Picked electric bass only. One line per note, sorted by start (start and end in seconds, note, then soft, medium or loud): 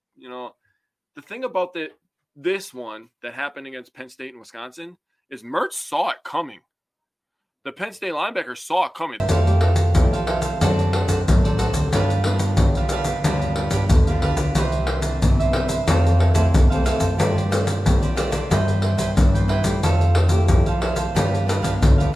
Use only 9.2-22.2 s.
9.29 9.97 F2 medium
9.96 10.52 F3 medium
10.62 11.04 F#2 medium
11.08 11.23 F#2 medium
11.27 11.69 A1 medium
11.73 11.89 D2 medium
11.93 12.59 G2 medium
12.59 13.15 G3 medium
13.25 13.67 D2 medium
13.71 13.87 G2 medium
13.91 14.20 E2 medium
14.22 14.52 D2 medium
14.56 15.24 C2 medium
15.22 15.78 C3 medium
15.88 16.30 F2 medium
16.34 16.50 F2 medium
16.54 16.96 C2 medium
17.01 17.16 F#2 medium
17.20 17.86 G2 medium
17.86 18.42 G3 medium
18.52 18.94 G2 medium
18.98 19.14 G2 medium
19.18 19.60 G2 medium
19.65 19.80 G2 medium
19.83 20.52 F2 medium
20.50 21.06 F3 medium
21.15 21.58 G2 medium
21.63 21.78 G2 medium
21.82 22.15 D2 medium